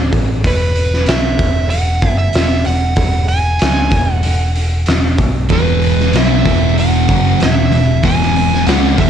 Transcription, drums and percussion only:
0.13 kick, open hi-hat
0.44 kick, open hi-hat
0.76 open hi-hat
0.94 snare
1.06 snare, open hi-hat
1.39 kick, open hi-hat
1.70 open hi-hat
2.02 kick, open hi-hat
2.33 snare, open hi-hat
2.65 open hi-hat
2.96 kick, open hi-hat
3.28 open hi-hat
3.59 snare, open hi-hat
3.91 kick, open hi-hat
4.23 open hi-hat
4.56 open hi-hat
4.86 snare, open hi-hat
5.18 kick, open hi-hat
5.49 kick, open hi-hat
5.82 open hi-hat
6.00 snare
6.13 snare, open hi-hat
6.45 kick, open hi-hat
6.78 open hi-hat
7.09 kick, open hi-hat
7.40 snare, open hi-hat
7.72 open hi-hat
8.03 kick, open hi-hat
8.22 snare
8.36 open hi-hat
8.54 snare
8.66 snare, open hi-hat
8.98 kick, open hi-hat

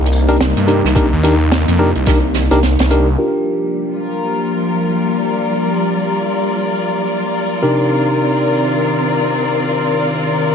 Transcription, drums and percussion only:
0.06 closed hi-hat
0.12 shaker
0.28 closed hi-hat
0.31 closed hi-hat
0.36 closed hi-hat
0.41 snare, closed hi-hat
0.57 closed hi-hat
0.68 closed hi-hat
0.85 snare
0.96 kick, closed hi-hat
1.23 closed hi-hat, shaker
1.52 snare, closed hi-hat
1.68 closed hi-hat
1.95 closed hi-hat
2.06 kick, snare, closed hi-hat
2.34 snare, closed hi-hat, shaker
2.51 snare, closed hi-hat
2.63 snare, closed hi-hat
2.79 snare, closed hi-hat
2.91 closed hi-hat

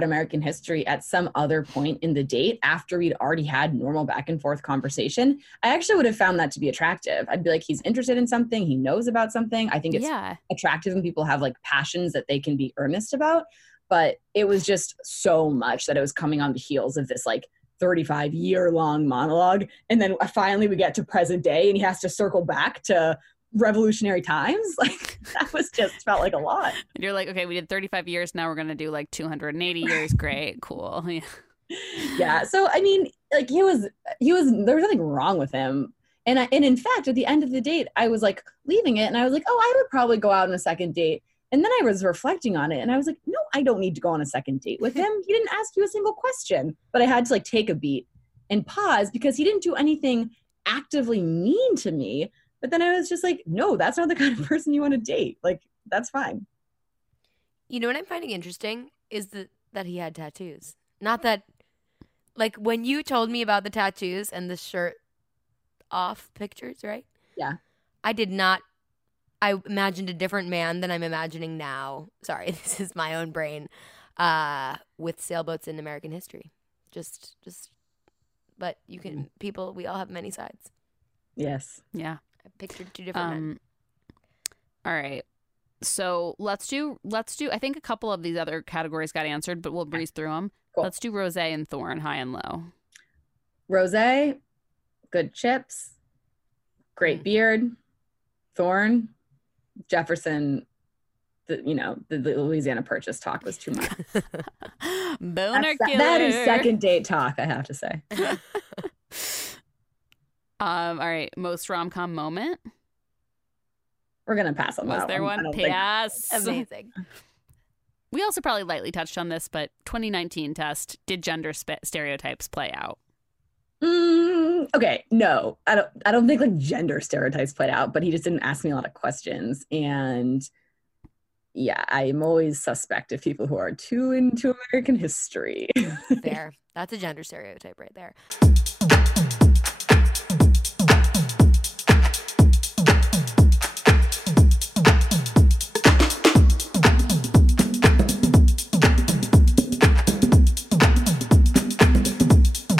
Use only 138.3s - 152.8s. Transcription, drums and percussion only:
138.31 closed hi-hat, shaker
138.42 kick, shaker
138.56 closed hi-hat, shaker
138.66 open hi-hat, shaker
138.81 closed hi-hat, mid tom, shaker
138.91 kick, cross-stick, clap, shaker
139.06 closed hi-hat, shaker
139.16 mid tom, open hi-hat, shaker
139.31 closed hi-hat, shaker
139.41 kick, shaker
139.55 closed hi-hat, shaker
139.66 clap, open hi-hat, shaker
139.80 closed hi-hat, shaker
139.90 kick, cross-stick, clap, shaker
140.05 shaker
140.15 open hi-hat, shaker
140.30 closed hi-hat, mid tom, shaker
140.40 kick, shaker
140.55 closed hi-hat, shaker
140.65 open hi-hat, shaker
140.79 closed hi-hat, mid tom, shaker
140.90 kick, cross-stick, clap, shaker
141.04 closed hi-hat, shaker
141.14 mid tom, open hi-hat, shaker
141.29 closed hi-hat, shaker
141.40 kick, shaker
141.54 closed hi-hat, shaker
141.64 open hi-hat, shaker
141.79 closed hi-hat, shaker
141.89 kick, cross-stick, clap, shaker
142.04 clap, shaker
142.14 open hi-hat, shaker
142.28 closed hi-hat, shaker
142.39 kick, shaker
142.53 closed hi-hat, shaker
142.63 open hi-hat, shaker
142.78 closed hi-hat, mid tom, shaker
142.88 kick, cross-stick, clap, shaker
143.03 closed hi-hat, shaker
143.13 mid tom, open hi-hat, shaker
143.27 closed hi-hat, shaker
143.38 kick, shaker
143.52 closed hi-hat, shaker
143.62 clap, open hi-hat, shaker
143.77 closed hi-hat, shaker
143.87 kick, cross-stick, clap, shaker
144.02 shaker
144.12 open hi-hat, shaker
144.27 closed hi-hat, mid tom, shaker
144.37 kick, shaker
144.51 closed hi-hat, shaker
144.62 open hi-hat, shaker
144.76 closed hi-hat, mid tom, shaker
144.86 kick, cross-stick, clap, shaker
145.01 closed hi-hat, shaker
145.11 mid tom, open hi-hat, shaker
145.26 closed hi-hat, shaker
145.36 kick, shaker
145.51 closed hi-hat, shaker
145.61 open hi-hat, shaker
145.75 cross-stick, closed hi-hat, shaker
145.85 kick, cross-stick, snare, clap, shaker
146.00 snare, closed hi-hat, shaker
146.10 open hi-hat, shaker
146.25 snare, closed hi-hat, shaker
146.35 kick, muted conga, shaker
146.50 closed hi-hat, shaker
146.60 open hi-hat, shaker
146.74 closed hi-hat, mid tom, muted conga, shaker
146.85 kick, cross-stick, clap, high conga, shaker
146.99 closed hi-hat, muted conga, shaker
147.10 mid tom, open hi-hat, shaker
147.24 closed hi-hat, muted conga, shaker
147.34 kick, high conga, shaker
147.49 closed hi-hat, shaker
147.59 clap, open hi-hat, muted conga, high conga, low conga, shaker
147.74 closed hi-hat, shaker
147.84 kick, cross-stick, clap, muted conga, high conga, shaker
147.99 low conga, shaker
148.09 open hi-hat, muted conga, high conga, shaker
148.23 closed hi-hat, mid tom, high conga, shaker
148.34 kick, muted conga, shaker
148.48 closed hi-hat, shaker
148.58 open hi-hat, shaker
148.73 closed hi-hat, mid tom, muted conga, shaker
148.83 kick, cross-stick, clap, high conga, shaker
148.98 closed hi-hat, muted conga, shaker
149.08 mid tom, open hi-hat, low conga, shaker
149.22 closed hi-hat, muted conga, shaker
149.33 kick, high conga, shaker
149.48 closed hi-hat, shaker
149.58 open hi-hat, muted conga, high conga, shaker
149.72 closed hi-hat, high conga, shaker
149.82 kick, cross-stick, clap, muted conga, shaker
149.97 clap, shaker
150.07 open hi-hat, muted conga, high conga, low conga, shaker
150.22 closed hi-hat, high conga, shaker
150.32 kick, muted conga, shaker
150.47 closed hi-hat, shaker
150.57 open hi-hat, shaker
150.71 closed hi-hat, mid tom, muted conga, shaker
150.82 kick, cross-stick, clap, high conga, shaker
150.96 closed hi-hat, muted conga, shaker
151.06 mid tom, open hi-hat, shaker
151.21 closed hi-hat, muted conga, shaker
151.31 kick, high conga, shaker
151.46 closed hi-hat, shaker
151.55 clap, open hi-hat, muted conga, high conga, low conga, shaker
151.71 closed hi-hat, shaker
151.81 kick, cross-stick, clap, muted conga, high conga, shaker
151.95 low conga, shaker
152.05 open hi-hat, muted conga, high conga, shaker
152.20 closed hi-hat, mid tom, high conga, shaker
152.30 kick, muted conga, shaker
152.45 closed hi-hat, shaker
152.55 open hi-hat, shaker
152.70 closed hi-hat, mid tom, muted conga, shaker

